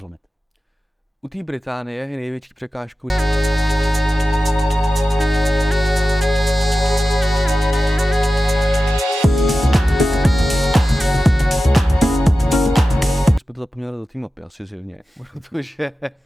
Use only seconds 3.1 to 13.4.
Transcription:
Already playing: G#1 F#4 G#4 C#5 F#5 A#5
3.19 D#4, closed hi-hat, maracas
3.33 closed hi-hat, maracas
3.44 maracas
3.58 maracas
3.69 closed hi-hat, maracas
3.83 closed hi-hat, maracas
3.94 maracas
4.09 maracas
4.20 closed hi-hat, maracas
4.33 closed hi-hat, maracas
4.46 maracas
4.59 closed hi-hat, maracas
4.70 closed hi-hat, maracas
4.84 closed hi-hat, maracas
4.96 maracas
5.10 maracas
5.20 D#4, closed hi-hat, maracas
5.34 closed hi-hat, maracas
5.46 maracas
5.60 maracas
5.71 F#4, closed hi-hat, maracas
5.85 closed hi-hat, maracas
5.96 maracas
6.09 maracas
6.21 G#4, closed hi-hat, maracas
6.35 closed hi-hat, maracas
6.47 maracas
6.60 closed hi-hat, maracas
6.72 closed hi-hat, maracas
6.79 B5
6.85 closed hi-hat, maracas
6.97 maracas
7.10 maracas
7.22 F#4, closed hi-hat, maracas
7.36 closed hi-hat, maracas
7.48 D#4, maracas
7.61 closed hi-hat, maracas
7.73 D#4, closed hi-hat, maracas
7.86 closed hi-hat, maracas
7.98 F#4, maracas
8.12 G#4, closed hi-hat, maracas
8.23 closed hi-hat, reverse cymbal, maracas
8.37 closed hi-hat, maracas
8.49 maracas
8.61 closed hi-hat, maracas
8.74 closed hi-hat, maracas
8.87 closed hi-hat, maracas
8.99 maracas
9.12 closed hi-hat, maracas
9.24 F#1 A#3 C#4 E4 G#4, kick, closed hi-hat, crash, muted conga, high conga, maracas
9.37 closed hi-hat, maracas
9.49 open hi-hat, muted conga, maracas
9.63 C#2, closed hi-hat, high conga, maracas
9.74 F#4, kick, clap, closed hi-hat, maracas
9.88 A#5, closed hi-hat, muted conga, low conga
10.00 F#1 A#3 C#4 E4 G#4, open hi-hat, high conga, maracas
10.13 closed hi-hat, muted conga, maracas
10.25 A#3 C#4 E4 G#4 A#4, kick, closed hi-hat, low conga, maracas
10.38 F#1, closed hi-hat, high conga, low conga, maracas
10.50 open hi-hat, muted conga, maracas
10.64 closed hi-hat, maracas
10.75 G#4, kick, clap, closed hi-hat, muted conga, maracas
10.89 F#1, closed hi-hat, high conga, maracas
11.00 F#4, open hi-hat, maracas
11.14 muted conga, maracas
11.26 F#1, kick, closed hi-hat, high conga, maracas
11.39 closed hi-hat, muted conga, maracas
11.51 open hi-hat, maracas
11.64 C#2, closed hi-hat, high conga, maracas
11.76 kick, clap, closed hi-hat, muted conga, maracas
11.89 closed hi-hat, low conga
12.01 F#1 A#3 C#4 E4 G#4, open hi-hat, muted conga, high conga, maracas
12.15 closed hi-hat, maracas
12.26 kick, closed hi-hat, low conga, maracas
12.40 F#1, closed hi-hat, muted conga, high conga, low conga, maracas
12.52 A#3 C#4 E4 A#4, open hi-hat, maracas
12.65 closed hi-hat, muted conga, maracas
12.77 kick, clap, closed hi-hat, maracas
12.90 F#1, closed hi-hat, high conga, maracas
13.02 finger snap, open hi-hat, muted conga, maracas
13.16 maracas
13.27 F#1, kick, closed hi-hat, muted conga, high conga, maracas

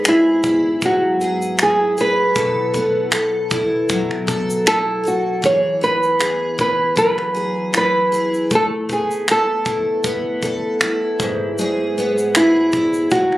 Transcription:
Already playing: G#2 B3 E4
0.05 E4 G#4, finger snap, shaker
0.43 E4, kick, shaker
0.82 F#3 F#4, kick, shaker
1.21 G#4, shaker
1.42 shaker
1.59 E4, finger snap, shaker
1.63 G#4
1.98 G#4 B4, shaker
2.35 B2 A4, kick, shaker
2.74 B3, kick, shaker
3.12 A4, finger snap, shaker
3.51 E4, kick, shaker
3.89 F#3, kick, shaker
4.11 finger snap
4.27 A4, kick, shaker
4.50 shaker
4.66 E4 A4, finger snap, shaker
5.03 A4, shaker
5.08 F#4
5.42 E3 G#4 C#5, kick, shaker
5.81 B3 B4, shaker
6.03 shaker
6.19 G#4, finger snap, shaker
6.58 E4 B4, kick, shaker
6.96 F#3 B4, kick, shaker
7.18 finger snap
7.34 G#4, shaker
7.73 E4, finger snap, shaker
7.77 B4
8.12 G#4, shaker
8.34 shaker
8.51 A3, kick, shaker
8.55 A4
8.89 B3 G#4, kick, shaker
9.11 shaker
9.28 A4, finger snap, shaker
9.65 E4, kick, shaker
10.04 B3, kick, shaker
10.42 A4, kick, shaker
10.81 E4, finger snap, shaker
11.20 G#2, kick, shaker
11.58 G#2 G#4, shaker
11.98 B3, shaker
12.18 shaker
12.35 E4 G#4, finger snap, shaker
12.72 E4, kick, shaker
12.93 shaker
13.11 F#3 F#4, kick, shaker
13.32 finger snap

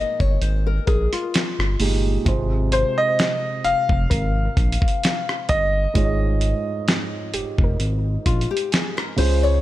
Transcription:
Already playing: A#2 G#3 D#4 A#4 D#5
0.20 G1 C#5, kick
0.42 G#1 C5, closed hi-hat
0.67 A#4
0.87 A#1 G#4 A#4, kick, closed hi-hat
1.13 F4, closed hi-hat
1.34 snare, closed hi-hat
1.59 G1, cross-stick
1.79 G1 A#2 G#3 D#4 G4, open hi-hat
2.25 G#1 C3 G#3 F4 C5, kick, closed hi-hat
2.72 C5, closed hi-hat
2.98 D#5
3.19 snare, closed hi-hat
3.64 F1 F5, closed hi-hat
3.89 F1, kick
4.10 G#1 A#4, kick, closed hi-hat
4.57 A#1, kick, closed hi-hat
4.72 closed hi-hat
4.82 kick
4.88 closed hi-hat
5.03 snare, closed hi-hat
5.29 cross-stick
5.49 G1 D#5, kick, closed hi-hat
5.94 G#1 G#2 G#3 F4 C#5, kick, closed hi-hat
6.04 D#5
6.41 closed hi-hat
6.88 snare, closed hi-hat
7.34 F1 G4, closed hi-hat
7.58 F1, kick
7.64 A#4
7.80 G#1, closed hi-hat
8.26 A#1 F4, kick, closed hi-hat
8.41 closed hi-hat
8.51 G4
8.57 closed hi-hat
8.72 G#4, snare, closed hi-hat
8.97 A#4, cross-stick
9.16 C#2 C#3 G#3 F4 C5, open hi-hat
9.43 C#5

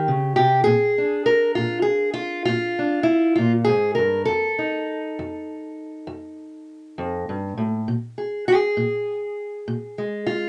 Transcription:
Already playing: G4
0.08 C#3
0.36 C3 G4
0.64 A#2 G#4
0.98 D4
1.26 A#4
1.55 A#2 F4
1.82 G#4
2.14 F4
2.45 A#2 F4
2.79 D4
3.03 E4
3.36 A#2 F4
3.65 G#4
3.69 G#2
3.95 G2 A#4
4.25 F2 A4
4.58 D#4
5.19 F2
6.07 F2
6.98 F2
7.29 G2
7.58 A2
7.88 A#2
8.18 G#4
8.48 G#4
8.77 A#2
9.68 A#2
9.98 G#3
10.26 F4

